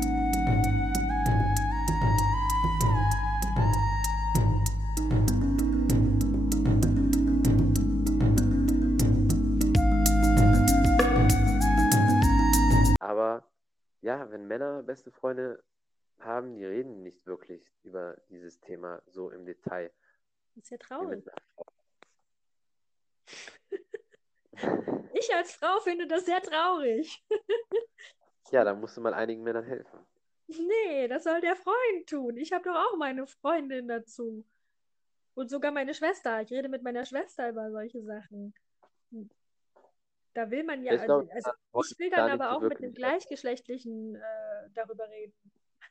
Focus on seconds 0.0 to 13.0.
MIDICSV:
0, 0, Header, 1, 5, 480
1, 0, Start_track
1, 0, Tempo, 618557
1, 1807, Time_signature, 4, 2, 24, 8
1, 10056, End_track
2, 0, Start_track
2, 0, Title_t, "Bansuri"
2, 0, Program_c, 0, 73
2, 0, Note_on_c, 0, 78, 86
2, 854, Note_on_c, 0, 80, 81
2, 866, Note_off_c, 0, 78, 0
2, 1333, Note_on_c, 0, 82, 89
2, 1344, Note_off_c, 0, 80, 0
2, 1813, Note_on_c, 0, 83, 106
2, 1824, Note_off_c, 0, 82, 0
2, 2293, Note_on_c, 0, 80, 90
2, 2304, Note_off_c, 0, 83, 0
2, 2764, Note_off_c, 0, 80, 0
2, 2769, Note_on_c, 0, 82, 85
2, 3457, Note_off_c, 0, 82, 0
2, 7567, Note_on_c, 0, 77, 99
2, 8524, Note_on_c, 0, 78, 96
2, 8536, Note_off_c, 0, 77, 0
2, 9008, Note_on_c, 0, 80, 97
2, 9019, Note_off_c, 0, 78, 0
2, 9486, Note_on_c, 0, 82, 117
2, 9498, Note_off_c, 0, 80, 0
2, 10056, Note_off_c, 0, 82, 0
2, 10056, End_track
3, 0, Start_track
3, 0, Title_t, "Kalimba"
3, 0, Program_c, 1, 108
3, 3856, Note_on_c, 1, 63, 83
3, 3919, Note_off_c, 1, 63, 0
3, 4095, Note_on_c, 1, 59, 86
3, 4199, Note_off_c, 1, 59, 0
3, 4201, Note_on_c, 1, 61, 69
3, 4329, Note_off_c, 1, 61, 0
3, 4334, Note_on_c, 1, 63, 90
3, 4439, Note_off_c, 1, 63, 0
3, 4444, Note_on_c, 1, 59, 65
3, 4570, Note_off_c, 1, 59, 0
3, 4819, Note_on_c, 1, 56, 67
3, 4921, Note_off_c, 1, 56, 0
3, 5061, Note_on_c, 1, 63, 83
3, 5121, Note_off_c, 1, 63, 0
3, 5298, Note_on_c, 1, 59, 85
3, 5401, Note_off_c, 1, 59, 0
3, 5406, Note_on_c, 1, 61, 65
3, 5531, Note_off_c, 1, 61, 0
3, 5535, Note_on_c, 1, 63, 87
3, 5639, Note_off_c, 1, 63, 0
3, 5646, Note_on_c, 1, 59, 69
3, 5771, Note_off_c, 1, 59, 0
3, 6020, Note_on_c, 1, 56, 61
3, 6122, Note_off_c, 1, 56, 0
3, 6258, Note_on_c, 1, 63, 91
3, 6320, Note_off_c, 1, 63, 0
3, 6498, Note_on_c, 1, 59, 95
3, 6601, Note_off_c, 1, 59, 0
3, 6606, Note_on_c, 1, 61, 65
3, 6731, Note_off_c, 1, 61, 0
3, 6736, Note_on_c, 1, 63, 88
3, 6840, Note_off_c, 1, 63, 0
3, 6843, Note_on_c, 1, 59, 69
3, 6970, Note_off_c, 1, 59, 0
3, 7216, Note_on_c, 1, 56, 64
3, 7320, Note_off_c, 1, 56, 0
3, 7456, Note_on_c, 1, 63, 90
3, 7519, Note_off_c, 1, 63, 0
3, 7696, Note_on_c, 1, 56, 75
3, 7800, Note_off_c, 1, 56, 0
3, 7936, Note_on_c, 1, 63, 91
3, 7999, Note_off_c, 1, 63, 0
3, 8174, Note_on_c, 1, 59, 98
3, 8279, Note_off_c, 1, 59, 0
3, 8285, Note_on_c, 1, 61, 74
3, 8411, Note_off_c, 1, 61, 0
3, 8416, Note_on_c, 1, 63, 95
3, 8520, Note_off_c, 1, 63, 0
3, 8524, Note_on_c, 1, 59, 82
3, 8650, Note_off_c, 1, 59, 0
3, 8896, Note_on_c, 1, 56, 78
3, 9000, Note_off_c, 1, 56, 0
3, 9138, Note_on_c, 1, 63, 99
3, 9200, Note_off_c, 1, 63, 0
3, 9377, Note_on_c, 1, 59, 99
3, 9480, Note_off_c, 1, 59, 0
3, 9485, Note_on_c, 1, 61, 80
3, 9611, Note_off_c, 1, 61, 0
3, 9616, Note_on_c, 1, 63, 100
3, 9720, Note_off_c, 1, 63, 0
3, 9725, Note_on_c, 1, 59, 83
3, 9851, Note_off_c, 1, 59, 0
3, 10056, End_track
4, 0, Start_track
4, 0, Title_t, "Sub bass"
4, 0, Program_c, 2, 38
4, 0, Note_on_c, 2, 32, 84
4, 7544, Note_off_c, 2, 32, 0
4, 7565, Note_on_c, 2, 32, 104
4, 8233, Note_off_c, 2, 32, 0
4, 8286, Note_on_c, 2, 32, 76
4, 9193, Note_off_c, 2, 32, 0
4, 9485, Note_on_c, 2, 32, 109
4, 10056, Note_off_c, 2, 32, 0
4, 10056, End_track
5, 0, Start_track
5, 0, Title_t, "Drums"
5, 18, Note_on_c, 9, 42, 40
5, 96, Note_off_c, 9, 42, 0
5, 255, Note_on_c, 9, 63, 58
5, 259, Note_on_c, 9, 42, 50
5, 262, Note_on_c, 9, 60, 31
5, 333, Note_off_c, 9, 63, 0
5, 337, Note_off_c, 9, 42, 0
5, 339, Note_off_c, 9, 60, 0
5, 364, Note_on_c, 9, 45, 64
5, 442, Note_off_c, 9, 45, 0
5, 496, Note_on_c, 9, 42, 28
5, 573, Note_off_c, 9, 42, 0
5, 735, Note_on_c, 9, 42, 48
5, 735, Note_on_c, 9, 63, 59
5, 738, Note_on_c, 9, 60, 46
5, 813, Note_off_c, 9, 42, 0
5, 813, Note_off_c, 9, 63, 0
5, 815, Note_off_c, 9, 60, 0
5, 977, Note_on_c, 9, 42, 30
5, 977, Note_on_c, 9, 45, 65
5, 1054, Note_off_c, 9, 42, 0
5, 1054, Note_off_c, 9, 45, 0
5, 1086, Note_on_c, 9, 60, 44
5, 1163, Note_off_c, 9, 60, 0
5, 1215, Note_on_c, 9, 42, 49
5, 1293, Note_off_c, 9, 42, 0
5, 1457, Note_on_c, 9, 42, 41
5, 1460, Note_on_c, 9, 60, 47
5, 1460, Note_on_c, 9, 64, 73
5, 1535, Note_off_c, 9, 42, 0
5, 1538, Note_off_c, 9, 60, 0
5, 1538, Note_off_c, 9, 64, 0
5, 1564, Note_on_c, 9, 45, 61
5, 1642, Note_off_c, 9, 45, 0
5, 1695, Note_on_c, 9, 42, 47
5, 1773, Note_off_c, 9, 42, 0
5, 1938, Note_on_c, 9, 42, 41
5, 2016, Note_off_c, 9, 42, 0
5, 2047, Note_on_c, 9, 64, 82
5, 2125, Note_off_c, 9, 64, 0
5, 2174, Note_on_c, 9, 60, 32
5, 2178, Note_on_c, 9, 42, 47
5, 2178, Note_on_c, 9, 45, 66
5, 2252, Note_off_c, 9, 60, 0
5, 2256, Note_off_c, 9, 42, 0
5, 2256, Note_off_c, 9, 45, 0
5, 2417, Note_on_c, 9, 42, 30
5, 2494, Note_off_c, 9, 42, 0
5, 2656, Note_on_c, 9, 60, 44
5, 2657, Note_on_c, 9, 42, 45
5, 2662, Note_on_c, 9, 63, 60
5, 2733, Note_off_c, 9, 60, 0
5, 2735, Note_off_c, 9, 42, 0
5, 2740, Note_off_c, 9, 63, 0
5, 2766, Note_on_c, 9, 45, 65
5, 2843, Note_off_c, 9, 45, 0
5, 2898, Note_on_c, 9, 42, 28
5, 2976, Note_off_c, 9, 42, 0
5, 3137, Note_on_c, 9, 42, 45
5, 3215, Note_off_c, 9, 42, 0
5, 3372, Note_on_c, 9, 64, 74
5, 3378, Note_on_c, 9, 42, 38
5, 3378, Note_on_c, 9, 45, 68
5, 3450, Note_off_c, 9, 64, 0
5, 3456, Note_off_c, 9, 42, 0
5, 3456, Note_off_c, 9, 45, 0
5, 3618, Note_on_c, 9, 42, 48
5, 3695, Note_off_c, 9, 42, 0
5, 3857, Note_on_c, 9, 42, 38
5, 3935, Note_off_c, 9, 42, 0
5, 3964, Note_on_c, 9, 45, 67
5, 4041, Note_off_c, 9, 45, 0
5, 4096, Note_on_c, 9, 63, 58
5, 4098, Note_on_c, 9, 42, 51
5, 4104, Note_on_c, 9, 60, 31
5, 4173, Note_off_c, 9, 63, 0
5, 4175, Note_off_c, 9, 42, 0
5, 4182, Note_off_c, 9, 60, 0
5, 4338, Note_on_c, 9, 42, 28
5, 4416, Note_off_c, 9, 42, 0
5, 4570, Note_on_c, 9, 63, 63
5, 4576, Note_on_c, 9, 42, 48
5, 4576, Note_on_c, 9, 45, 61
5, 4579, Note_on_c, 9, 60, 43
5, 4648, Note_off_c, 9, 63, 0
5, 4653, Note_off_c, 9, 42, 0
5, 4653, Note_off_c, 9, 45, 0
5, 4657, Note_off_c, 9, 60, 0
5, 4818, Note_on_c, 9, 42, 27
5, 4896, Note_off_c, 9, 42, 0
5, 4920, Note_on_c, 9, 60, 47
5, 4998, Note_off_c, 9, 60, 0
5, 5058, Note_on_c, 9, 42, 44
5, 5135, Note_off_c, 9, 42, 0
5, 5164, Note_on_c, 9, 45, 66
5, 5242, Note_off_c, 9, 45, 0
5, 5296, Note_on_c, 9, 60, 45
5, 5296, Note_on_c, 9, 64, 86
5, 5297, Note_on_c, 9, 42, 40
5, 5373, Note_off_c, 9, 64, 0
5, 5374, Note_off_c, 9, 60, 0
5, 5375, Note_off_c, 9, 42, 0
5, 5534, Note_on_c, 9, 42, 49
5, 5612, Note_off_c, 9, 42, 0
5, 5779, Note_on_c, 9, 42, 36
5, 5779, Note_on_c, 9, 45, 72
5, 5856, Note_off_c, 9, 42, 0
5, 5856, Note_off_c, 9, 45, 0
5, 5887, Note_on_c, 9, 64, 82
5, 5965, Note_off_c, 9, 64, 0
5, 6015, Note_on_c, 9, 63, 53
5, 6018, Note_on_c, 9, 60, 28
5, 6019, Note_on_c, 9, 42, 49
5, 6092, Note_off_c, 9, 63, 0
5, 6095, Note_off_c, 9, 60, 0
5, 6096, Note_off_c, 9, 42, 0
5, 6260, Note_on_c, 9, 42, 26
5, 6338, Note_off_c, 9, 42, 0
5, 6367, Note_on_c, 9, 45, 69
5, 6445, Note_off_c, 9, 45, 0
5, 6490, Note_on_c, 9, 60, 47
5, 6499, Note_on_c, 9, 63, 54
5, 6502, Note_on_c, 9, 42, 46
5, 6568, Note_off_c, 9, 60, 0
5, 6577, Note_off_c, 9, 63, 0
5, 6579, Note_off_c, 9, 42, 0
5, 6741, Note_on_c, 9, 42, 26
5, 6818, Note_off_c, 9, 42, 0
5, 6980, Note_on_c, 9, 42, 50
5, 6980, Note_on_c, 9, 45, 65
5, 7058, Note_off_c, 9, 42, 0
5, 7058, Note_off_c, 9, 45, 0
5, 7212, Note_on_c, 9, 64, 78
5, 7218, Note_on_c, 9, 42, 38
5, 7290, Note_off_c, 9, 64, 0
5, 7296, Note_off_c, 9, 42, 0
5, 7460, Note_on_c, 9, 42, 49
5, 7537, Note_off_c, 9, 42, 0
5, 7565, Note_on_c, 9, 36, 118
5, 7571, Note_on_c, 9, 69, 41
5, 7642, Note_off_c, 9, 36, 0
5, 7649, Note_off_c, 9, 69, 0
5, 7806, Note_on_c, 9, 42, 96
5, 7809, Note_on_c, 9, 69, 79
5, 7883, Note_off_c, 9, 42, 0
5, 7887, Note_off_c, 9, 69, 0
5, 7943, Note_on_c, 9, 69, 35
5, 8020, Note_off_c, 9, 69, 0
5, 8046, Note_on_c, 9, 45, 84
5, 8050, Note_on_c, 9, 69, 46
5, 8124, Note_off_c, 9, 45, 0
5, 8128, Note_off_c, 9, 69, 0
5, 8182, Note_on_c, 9, 69, 32
5, 8260, Note_off_c, 9, 69, 0
5, 8286, Note_on_c, 9, 42, 93
5, 8289, Note_on_c, 9, 69, 82
5, 8363, Note_off_c, 9, 42, 0
5, 8367, Note_off_c, 9, 69, 0
5, 8417, Note_on_c, 9, 36, 103
5, 8424, Note_on_c, 9, 69, 32
5, 8494, Note_off_c, 9, 36, 0
5, 8502, Note_off_c, 9, 69, 0
5, 8531, Note_on_c, 9, 37, 79
5, 8535, Note_on_c, 9, 69, 44
5, 8609, Note_off_c, 9, 37, 0
5, 8612, Note_off_c, 9, 69, 0
5, 8660, Note_on_c, 9, 45, 82
5, 8738, Note_off_c, 9, 45, 0
5, 8765, Note_on_c, 9, 36, 109
5, 8767, Note_on_c, 9, 42, 93
5, 8771, Note_on_c, 9, 69, 75
5, 8843, Note_off_c, 9, 36, 0
5, 8845, Note_off_c, 9, 42, 0
5, 8848, Note_off_c, 9, 69, 0
5, 8904, Note_on_c, 9, 69, 32
5, 8982, Note_off_c, 9, 69, 0
5, 9011, Note_on_c, 9, 69, 45
5, 9088, Note_off_c, 9, 69, 0
5, 9145, Note_on_c, 9, 69, 30
5, 9222, Note_off_c, 9, 69, 0
5, 9247, Note_on_c, 9, 42, 94
5, 9247, Note_on_c, 9, 45, 75
5, 9251, Note_on_c, 9, 69, 78
5, 9325, Note_off_c, 9, 42, 0
5, 9325, Note_off_c, 9, 45, 0
5, 9328, Note_off_c, 9, 69, 0
5, 9384, Note_on_c, 9, 69, 32
5, 9462, Note_off_c, 9, 69, 0
5, 9484, Note_on_c, 9, 36, 127
5, 9493, Note_on_c, 9, 69, 44
5, 9562, Note_off_c, 9, 36, 0
5, 9570, Note_off_c, 9, 69, 0
5, 9727, Note_on_c, 9, 42, 91
5, 9730, Note_on_c, 9, 69, 84
5, 9804, Note_off_c, 9, 42, 0
5, 9808, Note_off_c, 9, 69, 0
5, 9858, Note_on_c, 9, 45, 74
5, 9862, Note_on_c, 9, 69, 37
5, 9936, Note_off_c, 9, 45, 0
5, 9940, Note_off_c, 9, 69, 0
5, 9970, Note_on_c, 9, 69, 48
5, 10048, Note_off_c, 9, 69, 0
5, 10056, End_track
0, 0, End_of_file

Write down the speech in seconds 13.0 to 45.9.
Aber ja, wenn Männer beste Freunde haben, die reden nicht wirklich über dieses Thema so im Detail. Das ist ja traurig. Ich als Frau finde das sehr traurig. Ja, da musste man einigen Männern helfen. Nee, das soll der Freund tun. Ich habe doch auch meine Freundin dazu. Und sogar meine Schwester. Ich rede mit meiner Schwester über solche Sachen. Da will man ja, Ich glaub, also da ich will dann aber auch mit einem Gleichgeschlechtlichen äh, darüber reden.